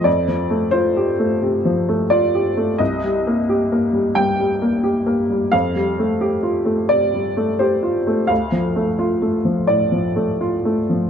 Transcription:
X:1
M:4/4
L:1/8
Q:1/4=87
K:Fmix
V:1 name="Upright piano"
d2 c4 d2 | e4 g4 | f4 d2 c z | f4 d4 |]
V:2 name="Upright piano"
(3F,, F, A, (3F G A, (3C, F, A, (3F G A, | (3C,, G, B, (3G B, G, (3G,, G, B, (3G B, G, | (3F,, G, A, (3G F A, (3C, G, A, (3G F A, | (3D,, F, A, (3F A, F, (3A,, F, A, (3F A, F, |]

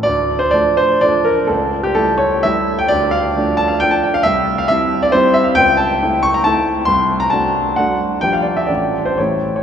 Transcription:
X:1
M:3/4
L:1/16
Q:1/4=131
K:Dm
V:1 name="Grand piano"
d3 c d2 c2 d2 B2 | A3 G A2 ^c2 e3 g | d2 f4 a f g a g f | e3 f e3 d c2 e f |
g2 a4 ^c' b a4 | c'3 b a4 ^f2 z2 | g f d e d3 c ^c3 c |]
V:2 name="Grand piano"
D,,4 [F,A,D]4 [F,A,D]4 | ^C,,4 [G,A,E]4 [G,A,E]4 | D,,4 [F,A,D]4 [F,A,D]4 | C,,4 [G,CE]4 [G,CE]4 |
^C,,4 [A,E]4 [A,E]4 | C,,4 [A,D^F]4 [A,DF]4 | [B,,,G,DG]4 [A,,,A,DF]4 [A,,,A,EG]4 |]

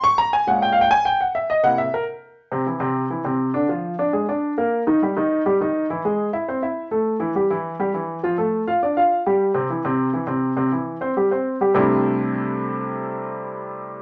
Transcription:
X:1
M:4/4
L:1/8
Q:1/4=205
K:Cmix
V:1 name="Upright piano"
_d' b _a _g (3=g f g a g | ^f e _e f =e B z2 | [K:C] z [C,C] [E,E] [C,C]2 [E,E] [C,C]2 | [D,D] [F,F]2 [Dd] [_A,_A] [Dd]2 [_B,_B]- |
[_B,_B] [_E,_E] [G,G] [E,E]2 [G,G] [E,E]2 | [E,E] [^G,^G]2 [Ee] [^B,^B] [Ee]2 [A,A]- | [A,A] [E,E] [G,G] [E,E]2 [G,G] [E,E]2 | [F,F] [A,A]2 [Ff] [Dd] [Ff]2 [G,G]- |
[G,G] [C,C] [E,E] [C,C]2 [E,E] [C,C]2 | [C,C] [E,E]2 [Cc] [G,G] [Cc]2 [G,G] | [C,G,A,CDE]8- | [C,G,A,CDE]8 |]
V:2 name="Upright piano"
z3 [B,,_A,_D]3 z2 | z3 [C,B,E] z4 | [K:C] z8 | z8 |
z8 | z8 | z8 | z8 |
z8 | z8 | z8 | z8 |]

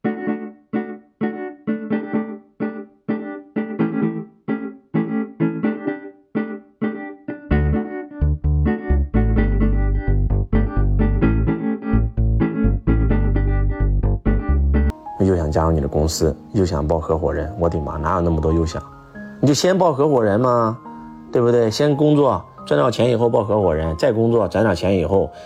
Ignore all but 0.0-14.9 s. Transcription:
X:1
M:4/4
L:1/16
Q:1/4=129
K:D
V:1 name="Clean electric guitar"
[A,DF] [DF] [A,DF] z3 [A,DF] z3 [A,DF] [DF] z2 [A,D] z | [A,DG] [DG] [A,DG] z3 [A,DG] z3 [A,DG] [DG] z2 [A,DG] z | [E,A,CG] [A,CG] [E,A,G] z3 [A,CG] z3 [E,A,CG] [A,CG] z2 [E,A,C] z | [A,DG] [DG] [DG] z3 [A,DG] z3 [A,DG] [DG] z2 D z |
[A,DF] z [A,DF] [DF] z D z4 [A,DF] [DF] z2 [A,DF] z | [A,DG] z [A,D] [DG] z [DG] z4 [A,DG] [DG] z2 [A,DG] z | [E,A,CG] z [E,A,CG] [A,CG] z [A,CG] z4 [E,A,CG] [A,C] z2 [E,A,CG] z | [A,DG] z [DG] [DG] z [DG] z4 [A,DG] [DG] z2 [A,DG] z |]
V:2 name="Fingered electric bass" clef=bass
z16 | z16 | z16 | z16 |
D,,2 z4 D,, z D,,2 z2 C,, z A,,,2 | G,,,6 G,,,2 G,,, z G,,, z G,,,4 | A,,,2 z4 A,,, z A,,,2 z2 G,,, z A,,,2 | G,,,6 G,,,2 G,,, z G,,, z C,,4 |]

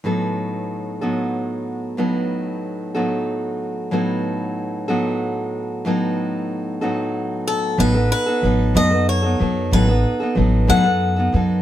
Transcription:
X:1
M:6/8
L:1/16
Q:3/8=62
K:Bmix
V:1 name="Steel-string acoustic guitar"
z12 | z12 | z12 | z8 z2 A2 |
B2 B4 d2 c4 | B6 f4 z2 |]
V:2 name="Steel-string acoustic guitar"
[A,,F,B,DA]6 [A,,F,B,DA]6 | [A,,F,B,DA]6 [A,,F,B,DA]6 | [A,,F,B,DA]6 [A,,F,B,DA]6 | [A,,F,B,DA]6 [A,,F,B,DA]6 |
[A,,F,B,DA] [B,DA]2 [B,DA] [F,B,DA]2 [A,,F,B,DA] [B,DA]2 [B,DA] [F,B,DA]2 | [A,,F,B,DA] [B,DA]2 [B,DA] [F,B,DA]2 [A,,F,B,DA] [B,DA]2 [B,DA] [F,B,DA]2 |]
V:3 name="Upright bass" clef=bass
z12 | z12 | z12 | z12 |
A,,,2 z2 A,,,2 F,,4 F,,2 | A,,,2 z2 A,,,2 F,,4 F,,2 |]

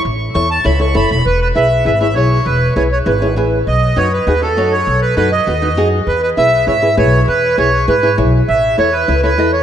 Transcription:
X:1
M:4/4
L:1/8
Q:1/4=199
K:E
V:1 name="Accordion"
z2 c' a b c' b b | B B e2 e e c2 | B2 c c B2 z2 | d2 c B B A2 c- |
c B B d4 z | B B e2 e2 c2 | B2 c2 B2 z2 | e2 c B2 B2 c |]
V:2 name="Nylon-string guitar"
z2 [EAc] z [EAc] [EAc] [EAc] z | z2 [EGB] z [EGB] [EGc] [EGc] z | z2 [EGB] z [EGB] [EGc] [EGB] z | z2 [DFB] z [DFG] [DFA] [DFc] z |
z2 [DFA] z [DFB] [DFB] [DFG] z | z2 [EGB] z [EGc] [EGB] [EGB] z | z2 [EGB] z [EGB] [EGB] [EGc] z | z2 [EAc] z [EAB] [EAc] [EAd] z |]
V:3 name="Upright bass" clef=bass
A,,,2 E,,2 C,,2 F,,, E,,, | E,,,2 B,,,2 G,,,2 B,,,2 | E,,,2 B,,,2 G,,,2 A,,,2 | B,,,2 F,,2 D,,2 F,,2 |
B,,,2 F,,2 D,,2 F,,2 | E,,2 B,,,2 G,,2 B,,,2 | E,,2 B,,,2 G,,2 B,,,2 | A,,,2 E,,2 C,,2 E,,2 |]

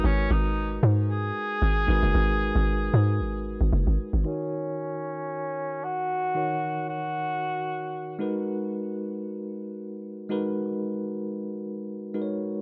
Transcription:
X:1
M:4/4
L:1/16
Q:"Swing 16ths" 1/4=114
K:G#m
V:1 name="Tine electric piano"
[G,DFAB]12- [G,DFAB]2 [G,DFAB]2- | [G,DFAB]12- [G,DFAB]2 z2 | [D,DFAc]16 | [D,DFAc]12- [D,DFAc]2 [G,DFAB]2- |
[G,DFAB]12- [G,DFAB]2 [G,DFAB]2- | [G,DFAB]12 [G,DFABc]4 |]
V:2 name="Cor anglais"
C2 D4 z2 G8- | G12 z4 | C12 F4- | F4 F8- F2 z2 |
z16 | z16 |]
V:3 name="Log drum bass" clef=bass
G,,,2 G,,,4 G,,4 z2 G,,,2 G,,, F,,, | G,,,3 G,,,3 G,,2 G,,,3 G,,, F,,, G,,, z G,,, | z16 | z16 |
z16 | z16 |]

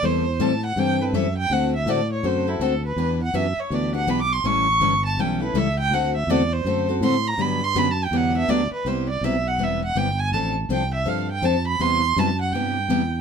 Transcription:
X:1
M:4/4
L:1/16
Q:"Swing" 1/4=163
K:Clyd
V:1 name="Violin"
c4 a2 f2 g2 B2 e2 g2 | f2 e2 d2 ^c2 =c2 E2 A2 B2- | B2 f2 e2 ^c2 d2 f2 (3b2 d'2 =c'2 | ^c'6 a2 g2 B2 e2 g2 |
f2 e2 d2 c4 z2 c'2 _b2 | b2 c'2 (3b2 a2 g2 f2 e2 d2 B2 | c2 d2 e2 f2 e2 f2 g2 _a2 | a2 z2 g2 e2 =f2 g2 a2 b2 |
c'4 a2 f2 g8 |]
V:2 name="Steel-string acoustic guitar"
[E,G,CEA]2 z2 [E,G,CEA] z3 [E,G,CEA]2 [CEA]2 [E,G,CEA] z3 | [D,A,CFA]2 z2 [D,A,CFA] z3 [D,A,CFA]2 [CFA]2 [D,A,CFA] z3 | [E,B,DG]2 z2 [E,B,DG] z3 [E,B,DG]2 [B,DG]2 [E,B,DG] z3 | [E,G,^CEA]2 z2 [E,G,CEA] z3 [E,G,CEA]2 [CEA]2 [E,G,CEA] z3 |
[D,A,CFA]2 z2 [D,A,CFA] z3 [D,A,CFA]2 [CFA]2 [D,A,CFA] z3 | [D,F,B,DG]2 z2 [D,F,B,DG] z3 [D,F,B,DG]2 [B,D]2 [D,F,B,DG] z3 | [C,G,B,EG]2 z2 [C,G,B,EG] z3 [C,G,B,EG]2 z2 [C,G,B,EG] z3 | [=F,CDA]2 z2 [F,CDA] z3 [F,CDA]2 z2 [F,CDA] z3 |
[C,G,B,EG]2 z2 [C,G,B,EG] z3 [C,G,B,EG]2 z2 [C,G,B,EG] z3 |]
V:3 name="Fingered electric bass" clef=bass
E,,4 A,,4 G,,4 F,,4 | D,,4 A,,4 F,,4 D,,4 | E,,4 F,,2 z2 D,,4 B,,,4 | A,,,4 G,,,4 B,,,4 ^C,,4 |
D,,4 E,,4 F,,4 A,,4 | G,,4 F,,4 E,,4 D,,2 z2 | C,,4 B,,,4 E,,,4 G,,,4 | A,,,4 C,,4 G,,4 =F,,4 |
E,,4 F,,4 G,,4 E,,4 |]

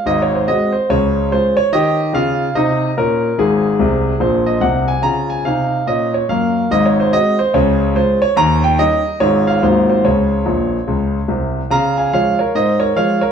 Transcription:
X:1
M:4/4
L:1/8
Q:"Swing" 1/4=144
K:Db
V:1 name="Grand piano"
(3e d c e c d2 c d | e2 f2 e2 B2 | A4 c e g a | b a f2 e d f2 |
(3e d c e c d2 c d | b =g e2 d f c c | d6 z2 | [fb] [fa] [df] [Bd] [ce] [Bd] [df] [Bd] |]
V:2 name="Grand piano" clef=bass
[A,,,A,,]2 [A,CG]2 [D,,D,]2 [A,DF]2 | [E,=G]2 [D,F]2 [C,E]2 [B,,D]2 | [A,,,A,,]2 [C,,C,]2 [B,,,B,,]2 [C,,C,]2 | [D,F]2 [C,E]2 [B,,D]2 [G,,B,]2 |
[A,,,A,,]2 [A,CG]2 [D,,D,]2 [A,DF]2 | [E,,E,]2 [=G,DE]2 [A,,,A,,A,DF]2 [A,,,A,,_G,B,F]2 | [D,,D,]2 [B,,,B,,]2 [D,,D,]2 [C,,C,]2 | D,2 [F,A,F]2 A,,2 [F,A,F]2 |]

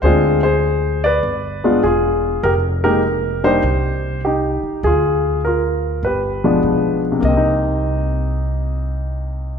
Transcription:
X:1
M:4/4
L:1/8
Q:"Swing" 1/4=100
K:Cm
V:1 name="Grand piano"
[Ac] [Ac]2 [=Bd]3 [FA]2 | [GB] B2 [Gc]3 [EG]2 | [FA]2 [FB]2 [G=B]3 z | e8 |]
V:2 name="Grand piano"
[A,CDF] z4 [A,=B,DF] z2 | z [A,B,EG] z [G,B,DE] z4 | z4 z [F,A,=B,D]3 | [C,B,CE]8 |]
V:3 name="Upright bass" clef=bass
D,,4 G,,,2 =E,,,2 | F,,,4 C,,3 z | D,,4 G,,,2 =B,,,2 | C,,8 |]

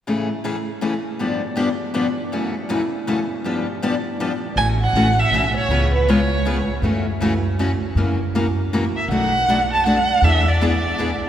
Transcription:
X:1
M:3/4
L:1/16
Q:"Swing" 1/4=160
K:A
V:1 name="Violin"
z12 | z12 | z12 | z12 |
g2 f4 e4 c2- | c2 B2 c6 z2 | z12 | z8 z2 e2 |
f6 a2 f4 | e2 d8 z2 |]
V:2 name="Steel-string acoustic guitar"
[A,,C,E,A,CG]2 z2 [A,,C,E,A,CG] z3 [A,,C,E,A,CG] z3 | [=G,,D,=F,B,D=G]2 z2 [G,,D,F,B,DG] z3 [G,,D,F,B,DG] z3 | [F,,C,E,A,CF]2 z2 [F,,C,E,A,CF] z3 [F,,C,E,A,CF] z3 | [=G,,D,=F,B,D=G]2 z2 [G,,D,F,B,DG] z3 [G,,D,F,B,DG] z3 |
[C,E,A,CF]2 z2 [C,E,A,CF] z3 [C,E,A,CF] z3 | [C,G,B,^EG]2 z2 [C,G,B,EG] z3 [C,G,B,EG] z3 | [C,E,A,CF]2 z2 [C,E,A,CF] z3 [C,E,A,CF] z3 | [C,E,^A,CF]2 z2 [C,E,A,CF] z3 [C,E,A,CF] z3 |
[B,,F,A,DF]2 z2 [B,,F,A,DF] z3 [B,,F,A,DF] z3 | [E,B,DG]2 z2 [E,B,DG] z3 [E,B,DG] z3 |]
V:3 name="Upright bass" clef=bass
z12 | z12 | z12 | z12 |
A,,,4 A,,,4 B,,,4 | C,,12 | F,,12 | F,,12 |
B,,,12 | E,,12 |]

